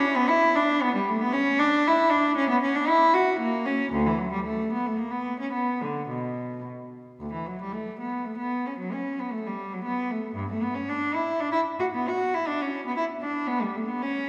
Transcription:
Already playing: C#4
0.16 B3
0.29 E4
0.55 D4
0.82 B3
0.95 G3
1.08 A3
1.21 B3
1.32 C#4
1.59 D4
1.87 E4
2.10 D4
2.37 C#4
2.50 B3
2.62 C#4
2.75 D4
2.88 E4
3.14 F#4
3.40 A#3
3.66 C#4
3.92 D2
4.07 E3
4.19 F#3
4.32 G3
4.45 A3
4.73 B3
4.87 A3
4.98 A#3
5.11 B3
5.40 C#4
5.53 B3
5.81 D3
6.09 B2
7.20 D2
7.33 E3
7.47 F#3
7.62 G3
7.73 A3
8.00 B3
8.25 A3
8.39 B3
8.67 C#4
8.79 F#3
8.92 C#4
9.20 B3
9.32 A3
9.47 G3
9.73 F#3
9.85 B3
10.11 A3
10.35 G2
10.51 A3
10.63 B3
10.75 C#4
10.89 D4
11.15 E4
11.41 D4
11.52 E4
11.80 F#4
11.95 B3
12.09 F#4
12.35 E4
12.47 D4
12.62 C#4
12.86 B3
12.96 E4
13.22 D4
13.47 B3
13.62 G3
13.75 A3
13.88 B3
14.02 C#4

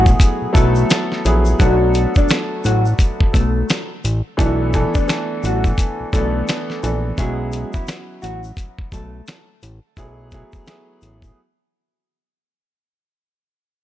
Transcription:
Already playing: A1 F#3 A3 B3 E4 G#4
0.06 kick, shaker
0.20 kick, closed hi-hat, shaker
0.42 B1
0.53 B1 F#3 A3 B3 E4 A4, kick, closed hi-hat, shaker
0.75 shaker
0.90 snare, closed hi-hat, shaker
1.12 snare
1.25 A#1 F#3 A3 B3 E4 G#4, closed hi-hat, shaker
1.45 shaker
1.59 B1 F#3 A3 B3 D4 F#4 A4, kick, closed hi-hat, shaker
1.94 closed hi-hat, shaker
2.15 D4 D5, kick, shaker
2.29 snare, closed hi-hat, shaker
2.64 A1 F#3 F#4, closed hi-hat, shaker
2.85 shaker
2.99 kick, closed hi-hat, shaker
3.21 B1, kick
3.33 B1 A3 A4, kick, closed hi-hat, shaker
3.69 snare, closed hi-hat, shaker
4.04 A1, closed hi-hat, shaker
4.37 B1 E3 A3 B3 D4 E4 A4, kick, closed hi-hat, shaker
4.73 E3 A3 B3 D4 A4, kick, closed hi-hat, shaker
4.94 D4 D5, kick, shaker
5.08 E3 A3 B3 D4 A4, snare, closed hi-hat, shaker
5.43 A1 F#3 F#4, closed hi-hat, shaker
5.64 kick, shaker
5.78 kick, closed hi-hat, shaker
6.00 B1
6.13 B1 E3 A3 B3 D4 A4, kick, closed hi-hat, shaker
6.48 snare, closed hi-hat, shaker
6.70 snare
6.83 A#1 E3 A3 B3 D4 A4, closed hi-hat, shaker
7.18 B1 F#3 G#3 B3 C#4 E4 F#4 G#4, kick, closed hi-hat, shaker
7.52 closed hi-hat, shaker
7.73 E3 E4, kick, shaker
7.87 snare, closed hi-hat, shaker
8.22 A1 F#3 F#4, closed hi-hat, shaker
8.43 shaker
8.57 kick, closed hi-hat, shaker
8.79 B1, kick
8.92 B1 A3 A4, kick, closed hi-hat, shaker
9.27 snare, closed hi-hat, shaker
9.62 A1, closed hi-hat, shaker
9.97 B1 F#3 A3 B3 E4 G#4, kick, closed hi-hat, shaker
10.31 F#3 A3 B3 E4 G#4, kick, closed hi-hat, shaker
10.52 kick, shaker
10.66 F#3 A3 B3 E4 G#4, snare, closed hi-hat, shaker
11.02 A1, closed hi-hat, shaker
11.22 kick, shaker

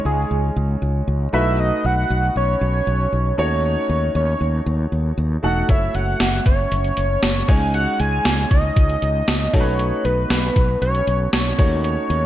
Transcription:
Already playing: G#3 C#4 D#4 C#5
0.05 C#2 G#4
0.31 C#2
0.56 C#2
0.82 C#2
1.08 C#2
1.33 B1 A3 D#4 F#4 B4 E5
1.60 D#5
1.85 B1 F#5
2.10 B1
2.36 B1 C#5
2.61 B1
2.87 B1
3.12 B1
3.38 D#2 A3 D#4 F#4 C#5
3.65 C#5
3.89 D#2
4.15 D#2 C#5
4.41 D#2
4.66 D#2
4.92 D#2
5.18 D#2
5.43 E1 A3 D#4 F#4 A4 F#5
5.68 F#1 A3 E4 F#4 C#5 E5, kick, closed hi-hat
5.94 F#1 F#5, closed hi-hat
6.20 F#1, snare, closed hi-hat
6.33 closed hi-hat
6.46 F#1 C#5, kick, closed hi-hat
6.72 F#1, closed hi-hat
6.84 closed hi-hat
6.97 F#1, closed hi-hat
7.23 F#1, snare, closed hi-hat
7.48 C#2 G#3 C#4 D#4 C#5 G#5, kick, open hi-hat
7.74 F#5, closed hi-hat
8.00 C#2 G#5, closed hi-hat
8.25 C#2, snare, closed hi-hat
8.38 closed hi-hat
8.51 C#2 D#5, kick, closed hi-hat
8.76 C#2, kick, closed hi-hat
8.89 closed hi-hat
9.02 C#2, closed hi-hat
9.28 C#2, snare, closed hi-hat
9.53 B1 A3 D#4 F#4 A4 C#5, kick, open hi-hat
9.60 B4
9.79 closed hi-hat
10.05 B1 B4, closed hi-hat
10.30 B1, snare, closed hi-hat
10.43 closed hi-hat
10.56 B1, kick, closed hi-hat
10.82 B1 C#5, closed hi-hat
10.95 closed hi-hat
11.07 B1, closed hi-hat
11.33 B1 C#5, snare, closed hi-hat
11.58 D#2 A3 D#4 F#4 C#5, kick, open hi-hat
11.84 C#5, closed hi-hat
12.10 D#2, closed hi-hat

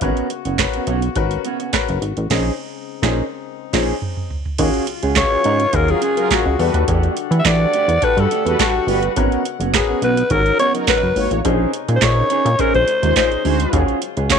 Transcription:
Already playing: E5
0.01 G#1 C#3 A#3 B3 C#4 F#4 A#4 B4, kick, closed hi-hat
0.17 closed hi-hat
0.30 muted clean electric guitar stroke, closed hi-hat
0.45 F#1 B3 C#4 F#4, closed hi-hat
0.58 C#4 F#4 A#4 B4, kick, snare, clap, closed hi-hat
0.73 B3 C#4 F#4, closed hi-hat
0.87 B1 B3 C#4 F#4, closed hi-hat
1.02 muted clean electric guitar stroke, closed hi-hat
1.16 G#1 C#4 F#4 A#4 B4, muted clean electric guitar stroke, kick, closed hi-hat
1.31 muted clean electric guitar stroke, closed hi-hat
1.45 B3 C#4 F#4, closed hi-hat
1.60 B3 C#4 F#4, closed hi-hat
1.73 C#4 F#4 A#4 B4, muted clean electric guitar stroke, kick, snare, clap, closed hi-hat
1.89 F#1, muted clean electric guitar stroke, closed hi-hat
2.02 G#1, closed hi-hat
2.17 A1, muted clean electric guitar stroke, closed hi-hat
2.30 A#1 G#3 C4 C#4 D#4 G#4 C5, kick, snare, crash
3.02 A#1 C#4 D#4 G#4 A#4 C5, kick, snare
3.73 A#1 C#4 D#4 G#4 C5, kick, snare, crash
4.02 mid tom
4.17 mid tom
4.30 floor tom
4.45 floor tom
4.58 D#2 C#3 F#3 G#3 C#4 F4 F#4 G#4, kick, closed hi-hat, crash
4.74 closed hi-hat
4.87 muted clean electric guitar stroke, closed hi-hat
5.03 C#2 C#4 F#4 G#4, closed hi-hat
5.16 C#4 F4 F#4 G#4 C#5, kick, snare, clap, closed hi-hat
5.31 C#4 F#4 G#4
5.44 G#2 C#4 F#4 G#4, closed hi-hat
5.60 muted clean electric guitar stroke, closed hi-hat
5.73 D#2 C#4 F4 F#4 G#4 A#4, muted clean electric guitar stroke, kick, closed hi-hat
5.88 F#3 F4 G#4 A#4, muted clean electric guitar stroke, closed hi-hat
6.01 C#4 F#4 G#4, closed hi-hat
6.17 F#3 C#4 F4 F#4 G#4 A#4, closed hi-hat
6.31 F#3 C#4 F4 F#4 G#4 A#4, muted clean electric guitar stroke, kick, snare, clap, closed hi-hat
6.46 C#2, muted clean electric guitar stroke
6.59 E2 D3 G3 A3 D4 F#4 G4 A4 B4 F#5, open hi-hat
6.74 D#2, closed hi-hat
6.88 E2 A3 D4 G4, kick, closed hi-hat
7.03 closed hi-hat
7.16 muted clean electric guitar stroke, closed hi-hat
7.31 E3 A3 D4 G4, closed hi-hat
7.39 E5
7.45 E3 D4 F#4 G4 A4 D5, muted clean electric guitar stroke, kick, snare, clap, closed hi-hat
7.60 A3 D4 A4
7.73 A3 D4 G4, closed hi-hat
7.88 E2, muted clean electric guitar stroke, closed hi-hat
8.02 D4 F#4 G4 A4 B4, muted clean electric guitar stroke, kick, closed hi-hat
8.17 G2 G3 F#4 A4 B4, muted clean electric guitar stroke, closed hi-hat
8.31 A3 D4 G4, closed hi-hat
8.45 E2 G3 A3 D4 F#4 A4 B4, closed hi-hat
8.59 G3 D4 F#4 G4 A4 B4, kick, snare, clap, closed hi-hat
8.75 muted clean electric guitar stroke
8.87 G1 G3 A3 D4 F#4 G4 B4, open hi-hat
9.03 muted clean electric guitar stroke, closed hi-hat
9.16 G#1 C#3 G#3 B3 C#4 F#4 A#4 B4, kick, closed hi-hat
9.32 closed hi-hat
9.45 muted clean electric guitar stroke, closed hi-hat
9.60 F#1 B3 C#4 F#4, closed hi-hat
9.73 C#4 F#4 G#4 A#4 B4, kick, snare, clap, closed hi-hat
9.89 B3 C#4 F#4
10.02 B1 B3 C#4 F#4 B4, closed hi-hat
10.17 muted clean electric guitar stroke, closed hi-hat
10.30 G#1 C#4 F#4 A#4 C#5, muted clean electric guitar stroke, kick, closed hi-hat
10.46 F#3 D#4 A#4, closed hi-hat
10.59 B3 C#4 F#4 C#5, closed hi-hat
10.74 F#3 B3 C#4 D#4 F#4 A#4, closed hi-hat
10.87 F#3 C#4 D#4 F#4 A#4 B4, muted clean electric guitar stroke, kick, snare, clap, closed hi-hat
11.03 F#1, muted clean electric guitar stroke
11.16 G#1 A#3 F#4 C#5, open hi-hat
11.31 A1, muted clean electric guitar stroke, closed hi-hat
11.45 A#1 C3 C#3 G#3 C#4 D#4 G#4 C5, kick, closed hi-hat
11.73 muted clean electric guitar stroke, closed hi-hat
11.88 A#2 C#4 D#4 G#4, closed hi-hat
11.96 C5
12.01 A#2 C#4 D#4 G#4 C5 C#5, muted clean electric guitar stroke, kick, snare, clap, closed hi-hat
12.17 C#4 D#4 A#4
12.30 C#4 D#4 G#4, closed hi-hat
12.45 A#2, muted clean electric guitar stroke, closed hi-hat
12.59 C#4 D#4 G#4 A#4 C5, kick, closed hi-hat
12.73 A#1 G#3 F4 C5, muted clean electric guitar stroke, closed hi-hat
12.87 muted clean electric guitar stroke, closed hi-hat
13.02 D#2 G#3 C#4 D#4 F4 A#4 C5, closed hi-hat
13.16 G#3 C#4 D#4 F4 G#4 C5, kick, snare, clap, closed hi-hat
13.31 muted clean electric guitar stroke, closed hi-hat
13.44 D2 G#3 C#4 D#4 F#4 G#4 C5, open hi-hat
13.60 muted clean electric guitar stroke, closed hi-hat
13.73 D#2 F#3 C#4 F4 F#4 G#4, kick, closed hi-hat
13.88 closed hi-hat
14.01 muted clean electric guitar stroke, closed hi-hat
14.17 C#2 C#4 F#4 G#4, closed hi-hat
14.30 C#4 F4 F#4 G#4 C#5, muted clean electric guitar stroke, kick, snare, clap, closed hi-hat

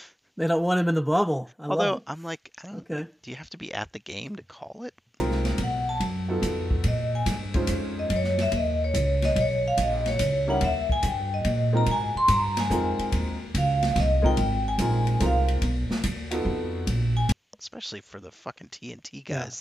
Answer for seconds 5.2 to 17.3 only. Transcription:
Already playing: C2 G#3 C4 D#4 F4 A#4
5.31 snare
5.44 snare, ride
5.58 B1, kick, ride
5.63 F#5
5.89 A5
6.00 F#2, kick, ride
6.28 B3 D#4 F4 F#4 A4
6.42 F2, kick, hi-hat pedal, ride
6.71 kick
6.84 A#2, kick, ride
6.88 D#5
7.15 G#5
7.26 G2, kick, snare, hi-hat pedal, ride
7.54 G#3 C#4 D#4 F4 C5, kick, ride
7.67 F2, kick, hi-hat pedal, ride
7.99 D#5
8.10 F#2, kick, ride
8.16 C#5
8.24 snare
8.38 E5, snare, ride
8.52 D#2, kick, ride
8.57 D#5
8.84 C#5
8.94 C#2, kick, hi-hat pedal, ride
9.22 D#5, snare, ride
9.36 B1, kick, ride
9.41 C#5
9.68 F5
9.78 A#1, kick, hi-hat pedal, ride
9.82 D#5
10.06 C#5, snare, ride
10.19 C#2, kick, hi-hat pedal, ride
10.47 G3 C#4 D#4 E4 A#4 F#5
10.61 D#2 E5, kick, ride
10.90 G#5, kick
11.03 G2, kick, hi-hat pedal, ride
11.08 G5
11.34 D#5
11.45 A#2, kick, ride
11.73 G#3 C4 D#4 F4 A#4
11.77 A#5
11.86 G#2, kick, ride
11.91 G#5
12.15 C6, muted upright bass stroke
12.28 G2, kick, hi-hat pedal, ride
12.33 A#5
12.57 G#5, snare, ride
12.70 F2 G#3 C4 D#4 F4 A#4, kick, hi-hat pedal
12.99 muted upright bass stroke, ride
13.12 D#2, kick, ride
13.54 C#2 F5, kick, hi-hat pedal, ride
13.83 snare, ride
13.96 C2, kick, snare, ride
14.00 D#5
14.22 G#3 C4 D#4 F4 A#4 G5, kick
14.37 G#1, kick, ride
14.68 G#5
14.78 A#1 G#3 C4 D#4 F4 A#4, kick, hi-hat pedal, ride
15.07 ride
15.20 C2 G#3 C4 D#4 F4 A#4, kick, hi-hat pedal, ride
15.26 F5
15.48 ride
15.62 B1, kick, ride
15.89 muted upright bass stroke, snare
16.04 D#2, kick, hi-hat pedal, ride
16.31 B3 D#4 F4 F#4 A4, ride
16.45 F2, kick
16.87 A#1, kick, ride
17.17 G#5
17.29 C2, kick, hi-hat pedal, ride

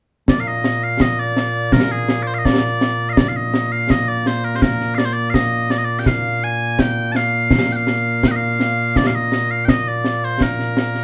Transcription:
0.28 A#2 A#3 D5, concert bass drum, snare
0.40 F5
0.48 D#5
0.64 snare
0.83 F5
1.00 D#5, concert bass drum, snare
1.19 D5
1.36 snare
1.72 A#4, concert bass drum, snare
1.92 G#4
2.09 snare
2.23 D5
2.27 C5
2.34 F5
2.38 D#5
2.45 D5, concert bass drum, snare
2.81 snare
3.09 D#5 F5
3.17 D5, concert bass drum, snare
3.28 F5
3.36 D#5
3.54 snare
3.72 F5
3.90 D#5, concert bass drum, snare
4.08 D5
4.26 C5, snare
4.45 A#4
4.56 C5
4.62 A#4, concert bass drum, snare
4.80 snare
4.95 D5 F5, snare
5.05 C5
5.13 D5
5.30 F5
5.34 D#5, concert bass drum, snare
5.70 D5, snare
5.78 D#5
5.85 D5
5.99 G5
6.06 F5, concert bass drum, snare
6.44 G#5
6.79 G5, concert bass drum, snare
7.12 A5, snare
7.16 F5
7.50 concert bass drum, snare
7.69 G5, snare
7.76 F5
7.87 snare
8.23 concert bass drum, snare
8.28 D#5 G5
8.36 F5
8.60 snare
8.96 D5, concert bass drum, snare
9.07 F5
9.15 D#5
9.32 snare
9.51 F5
9.65 D#5 G5, concert bass drum, snare
9.88 D5
10.04 snare
10.24 C5
10.41 A#4, concert bass drum, snare
10.59 snare
10.77 snare
10.95 snare

